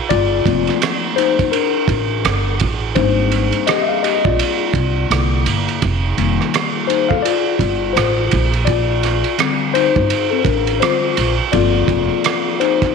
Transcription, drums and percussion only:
0.10 kick loud
0.10 ride medium
0.46 kick medium
0.46 ride medium
0.67 cross-stick soft
0.67 ride soft
0.82 cross-stick loud
0.82 hi-hat pedal medium
0.82 ride medium
1.18 ride medium
1.39 kick medium
1.39 ride soft
1.53 ride medium
1.88 kick medium
1.88 ride medium
2.25 cross-stick loud
2.25 hi-hat pedal soft
2.25 ride medium
2.60 kick medium
2.60 ride medium
2.96 kick loud
2.96 ride medium
3.32 ride medium
3.52 ride soft
3.67 cross-stick loud
3.67 hi-hat pedal soft
3.67 ride medium
4.04 ride medium
4.25 kick medium
4.39 ride medium
4.74 kick medium
4.74 ride medium
5.11 cross-stick loud
5.11 hi-hat pedal medium
5.11 ride medium
5.46 ride medium
5.68 ride soft
5.82 kick loud
5.82 ride medium
6.18 ride soft
6.41 cross-stick soft
6.54 cross-stick medium
6.54 hi-hat pedal medium
6.54 ride medium
6.90 ride medium
7.11 kick medium
7.25 ride medium
7.59 kick medium
7.59 ride medium
7.97 cross-stick loud
7.97 hi-hat pedal soft
7.97 ride medium
8.31 kick medium
8.31 ride medium
8.53 ride soft
8.67 kick medium
8.67 ride medium
9.03 cross-stick soft
9.03 ride medium
9.24 ride soft
9.39 cross-stick loud
9.39 hi-hat pedal soft
9.39 ride medium
9.75 ride medium
9.96 kick medium
10.10 ride medium
10.45 kick medium
10.45 ride medium
10.67 ride soft
10.82 cross-stick loud
10.82 hi-hat pedal medium
10.82 ride medium
11.17 ride medium
11.53 kick loud
11.53 ride medium
11.88 kick medium
11.88 ride medium
12.24 cross-stick medium
12.24 hi-hat pedal medium
12.24 ride medium
12.61 ride medium
12.82 kick medium
12.82 cross-stick soft
12.82 ride soft

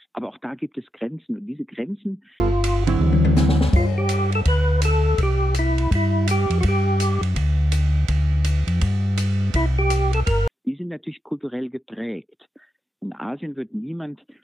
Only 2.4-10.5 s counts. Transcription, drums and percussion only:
2.64 hi-hat pedal soft
2.64 ride medium
2.87 ride soft
3.01 mid tom soft
3.12 high tom soft
3.25 high tom medium
3.36 snare medium
3.36 hi-hat pedal soft
3.49 snare medium
3.61 snare medium
3.73 kick medium
3.73 crash medium
4.09 hi-hat pedal medium
4.09 ride medium
4.32 ride soft
4.45 kick soft
4.45 ride medium
4.82 hi-hat pedal medium
4.82 ride medium
5.18 kick soft
5.18 ride medium
5.54 hi-hat pedal soft
5.54 ride medium
5.78 ride soft
5.91 kick soft
5.91 ride medium
6.28 hi-hat pedal medium
6.28 ride medium
6.50 ride soft
6.63 kick soft
6.63 ride medium
7.00 hi-hat pedal medium
7.00 ride medium
7.23 ride soft
7.36 kick soft
7.36 ride medium
7.72 hi-hat pedal medium
7.72 ride medium
8.08 kick soft
8.08 ride medium
8.44 hi-hat pedal soft
8.44 ride medium
8.68 ride soft
8.81 kick soft
8.81 ride medium
9.17 hi-hat pedal medium
9.17 ride medium
9.54 kick soft
9.54 ride medium
9.90 hi-hat pedal medium
9.90 ride medium
10.13 ride soft
10.27 kick soft
10.27 ride medium

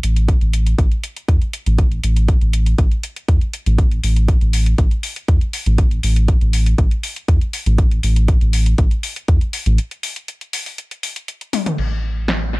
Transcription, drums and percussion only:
0.03 closed hi-hat medium
0.16 closed hi-hat soft
0.28 kick loud
0.28 closed hi-hat soft
0.41 closed hi-hat soft
0.53 closed hi-hat medium
0.67 closed hi-hat soft
0.78 kick loud
0.78 closed hi-hat soft
0.92 closed hi-hat soft
1.04 closed hi-hat medium
1.17 closed hi-hat soft
1.28 kick loud
1.28 closed hi-hat soft
1.42 closed hi-hat soft
1.53 closed hi-hat medium
1.66 closed hi-hat soft
1.78 kick loud
1.78 closed hi-hat soft
1.92 closed hi-hat soft
2.04 closed hi-hat medium
2.16 closed hi-hat soft
2.28 kick loud
2.28 closed hi-hat soft
2.41 closed hi-hat soft
2.53 closed hi-hat medium
2.66 closed hi-hat soft
2.78 kick loud
2.78 closed hi-hat soft
2.91 closed hi-hat soft
3.03 closed hi-hat medium
3.16 closed hi-hat soft
3.28 kick loud
3.28 closed hi-hat soft
3.41 closed hi-hat soft
3.53 closed hi-hat medium
3.66 closed hi-hat soft
3.78 kick loud
3.78 closed hi-hat soft
3.91 closed hi-hat soft
4.04 open hi-hat loud
4.16 closed hi-hat soft
4.28 kick loud
4.28 closed hi-hat soft
4.41 closed hi-hat soft
4.53 open hi-hat loud
4.66 closed hi-hat soft
4.78 kick loud
4.78 closed hi-hat soft
4.91 closed hi-hat soft
5.03 open hi-hat loud
5.16 closed hi-hat soft
5.28 kick loud
5.28 closed hi-hat soft
5.41 closed hi-hat soft
5.53 open hi-hat loud
5.66 closed hi-hat soft
5.78 kick loud
5.78 closed hi-hat soft
5.91 closed hi-hat soft
6.03 open hi-hat loud
6.16 closed hi-hat soft
6.28 kick loud
6.28 closed hi-hat soft
6.41 closed hi-hat soft
6.53 open hi-hat medium
6.66 closed hi-hat soft
6.78 kick loud
6.78 closed hi-hat soft
6.91 closed hi-hat soft
7.03 open hi-hat medium
7.16 closed hi-hat soft
7.28 kick loud
7.28 closed hi-hat soft
7.41 closed hi-hat soft
7.53 open hi-hat medium
7.66 closed hi-hat soft
7.78 kick loud
7.78 closed hi-hat soft
7.91 closed hi-hat soft
8.03 open hi-hat loud
8.16 closed hi-hat soft
8.28 kick loud
8.28 closed hi-hat soft
8.41 closed hi-hat soft
8.53 open hi-hat medium
8.66 closed hi-hat soft
8.78 kick loud
8.78 closed hi-hat soft
8.91 closed hi-hat soft
9.03 open hi-hat loud
9.16 closed hi-hat soft
9.28 kick loud
9.28 closed hi-hat soft
9.41 closed hi-hat soft
9.53 open hi-hat medium
9.66 closed hi-hat soft
9.78 closed hi-hat soft
9.91 closed hi-hat soft
10.03 open hi-hat loud
10.16 closed hi-hat soft
10.28 closed hi-hat soft
10.41 closed hi-hat soft
10.53 open hi-hat loud
10.66 open hi-hat medium
10.78 closed hi-hat soft
10.91 closed hi-hat soft
11.03 open hi-hat loud
11.16 closed hi-hat soft
11.28 closed hi-hat soft
11.41 closed hi-hat soft
11.53 open hi-hat loud
11.53 high tom medium
11.66 closed hi-hat soft
11.66 mid tom medium
11.78 crash medium
12.28 snare medium

